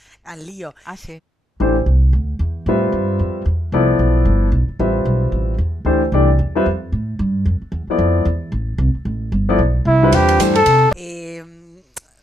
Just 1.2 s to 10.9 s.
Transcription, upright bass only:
1.60 A1
1.86 C2
2.13 D2
2.39 E2
2.66 A2
2.92 G2
3.19 F2
3.46 E2
3.72 C2
3.99 B1
4.25 G1
4.52 B1
4.69 muted upright bass stroke
4.79 A1
5.05 B1
5.32 A1
5.58 E2
5.85 D2
6.12 C2
6.39 E2
6.66 F2
6.92 A2
7.19 G2
7.46 F2
7.62 muted upright bass stroke
7.72 E2
7.87 muted upright bass stroke
7.98 F2
8.25 E2
8.52 A1
8.78 C2
8.95 muted upright bass stroke
9.05 A1
9.32 G1
9.59 B1
9.85 C2
10.12 E2
10.39 G2
10.66 C3

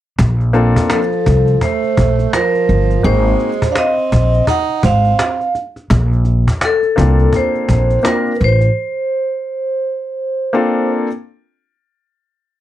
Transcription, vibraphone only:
0.92 A4
1.63 C5
2.34 A#4
3.05 C5
3.72 F5
3.78 D#5
4.50 F#5
4.86 F5
6.65 A4
7.36 C5
8.07 A#4
8.37 B4
8.44 C5

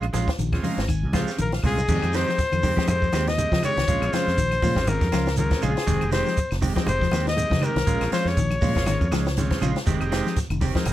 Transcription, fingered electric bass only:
0.14 A#1
0.39 A#1
0.64 muted fingered electric bass stroke
0.78 G#1
1.03 C#2
1.39 A#1
1.63 C2
1.89 F2
2.03 F2
2.53 F2
2.88 F2
3.13 D#2
3.52 F3
3.77 C2
3.88 A#1
4.02 A#1
4.28 F2
4.38 A#1
4.63 A#2
4.76 G#1
5.01 F2
5.13 C#2
5.63 A#1
5.88 F1
6.02 F1
6.52 F1
6.87 F1
7.12 D#2
7.52 F2
7.76 C2
7.87 A#1
8.01 A#1
8.25 F2
8.37 A#1
8.62 A#2
8.76 G#1
9.01 F2
9.12 C#2
9.62 A#1
9.87 F1
10.00 F1
10.50 F1
10.86 F1

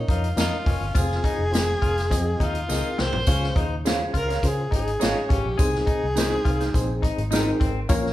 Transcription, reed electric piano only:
Already playing: C#4 F4 A#4 C#5
0.36 C#4 F4 A#4 D#5
0.94 C4 F4 G#4 C5
1.51 C4 F4 G#4 C5
2.10 C4 F4 G#4 D#5
2.68 C4 F4 G#4 A#4
3.28 C#3 C#4 F4 G#4 F5
3.85 C#4 F4 G#4 C5
4.43 C#4 F4 G#4 C5
5.01 C#4 F4 G#4 C#5
5.58 C3 C4 D#4 G#4 C5
6.18 C4 D#4 G#4 C5
6.74 C4 D#4 G#4 C5
7.32 A#3 D#4 G#4 A#4
7.39 C4
7.89 A#2 C#4 F4 A#4 C#5

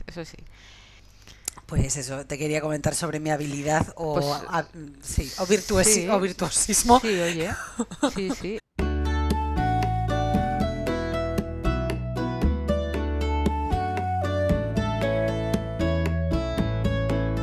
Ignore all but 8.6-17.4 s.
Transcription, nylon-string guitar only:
8.79 D3 A3 D4 F#4
9.56 A3 D4 F#4
9.81 muted nylon-string guitar stroke
10.08 A3 D4 F#4
10.34 D3 A3 D4 F#4
10.86 B2 E3 B3 E4 F#4
11.64 E3 B3 E4 F#4
11.91 muted nylon-string guitar stroke
12.16 E3 B3 E4 F#4
12.43 E3 B3 E4 F#4
12.93 D3 A3 D4 F#4
13.70 A3 D4 F#4
13.97 muted nylon-string guitar stroke
14.23 A3 D4 F#4
14.49 D3 A3 D4 F#4
15.01 E3 A3 C#4 E4
15.80 A3 C#4 E4
16.06 muted nylon-string guitar stroke
16.31 A3 C#4 E4
16.56 E3 A3 C#4 E4
17.09 E3 A3 C#4 E4

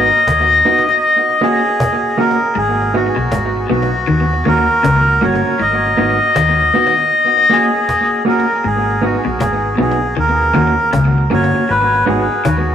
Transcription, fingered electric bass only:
Already playing: G#1
0.28 D#2
2.57 G#1
3.18 B1
3.32 G#1
3.71 B1
4.09 D#2
4.47 D#2
4.85 C#2
5.23 G1
5.61 G#1
5.99 G#1
6.36 D#2
8.66 G#1
9.27 B1
9.41 G#1
9.80 B1
10.18 D#2
10.57 D#2
10.94 C#2
11.32 G1
11.70 G#1
12.09 G#1
12.46 D#2

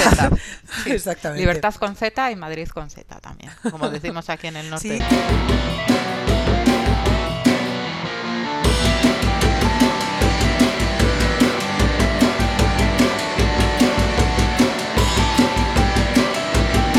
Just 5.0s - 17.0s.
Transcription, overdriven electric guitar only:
Already playing: A#2 F3 A#3
5.28 E2 B2 E3
5.47 E2 B2 E3
5.68 E2 B2
5.87 B2 F#3 B3
6.27 E2 B2 E3
6.45 A#2 F3 A#3
6.85 E2 B2 E3
7.04 E2 B2 E3
7.25 E2 B2
7.46 B2 F#3 B3
7.85 E2 B2 E3
8.04 A#2 F3 A#3
8.24 A#2 F3 A#3
8.44 D3 A3 D4
8.62 E2 B2 E3 G3
8.66 E4 G4
8.84 E3 G3 E4 G4
9.03 E3 G3 E4
9.07 G4
9.24 E3 G3 E4 G4
9.42 E2 B2 E3 G3 E4 G4
9.63 E3 G3 E4 G4
9.81 E3 G3 E4
9.86 G4
10.22 E2 B2 E3 G3 E4
10.26 G4
10.43 E3 G3 E4 G4
10.62 E3 G3 E4
10.67 G4
10.82 G3 E4 G4
10.87 E3
11.00 E2 B2 E3 G3 E4 G4
11.20 E3 G3 E4 G4
11.37 E3 G3 E4
11.42 G4
11.57 D3 G3 B3 D4 G4
11.62 G2
11.77 G2 D3 G3 B3 D4
11.82 G4
11.98 B3 D4 G4
12.02 G3
12.18 G3 B3 D4
12.22 G4
12.38 G3 B3 D4 G4
12.57 G2 D3 G3 B3 D4
12.62 G4
12.76 B3 D4 G4
12.81 G3
12.96 G3 B3 D4
13.01 G4
13.17 A3 D4 F#4
13.21 F#3
13.34 F#3 A3 D4
13.39 F#4
13.55 D4 F#4
13.60 A3
13.76 F#3 A3 D4 F#4
13.96 D4 F#4
14.00 A3
14.14 F#3 A3 D4
14.19 F#4
14.35 D4 F#4
14.40 A3
14.53 F#3 A3 D4
14.58 F#4
14.94 E2 B2 E3 G3
14.98 E4 G4
15.15 E3 G3 E4 G4
15.33 E3 G3 E4
15.37 G4
15.53 G3 E4 G4
15.58 E3
15.72 E2 B2 E3 G3 E4 G4
15.92 G3 E4 G4
15.97 E3
16.13 E3 G3 E4 G4
16.52 E2 B2 E3 G3 E4
16.56 G4
16.71 G3 E4 G4
16.76 E3
16.91 E3 G3 E4

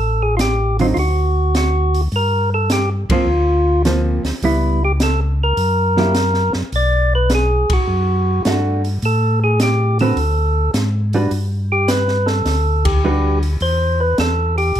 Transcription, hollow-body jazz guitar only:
0.80 D3 F#3 C4 D#4
3.11 F3 A#3 C4
3.86 F3 A#3 C4
4.44 G3 B3 E4
5.98 F#3 A#3 E4 G4
8.47 A3 D4 F#4
10.01 D3 C4 F#4 B4
11.14 G3 D4 F#4 B4
13.05 G3 D4 F#4 B4

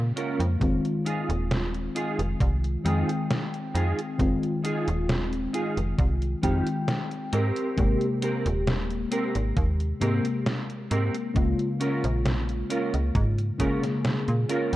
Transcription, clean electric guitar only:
0.16 C#4 F4 A#4
1.05 D#4 F4 G#4
1.95 D#4 F4 G#4
2.85 D#4 F4 G#4
3.74 D#4 F4 G#4
4.64 D#4 F4 G#4
5.53 D#4 F4 G#4
6.43 D#4 F4 G4
7.32 C4 G4 A#4
8.22 C4 G4 A#4
9.11 C4 G4 A#4
10.01 C4 G4 A#4
10.91 C4 G4 A#4
11.80 C#4 F4 A#4
12.70 C#4 F4 A#4
13.59 C#4 F4 A#4
14.49 C#4 F4 A#4

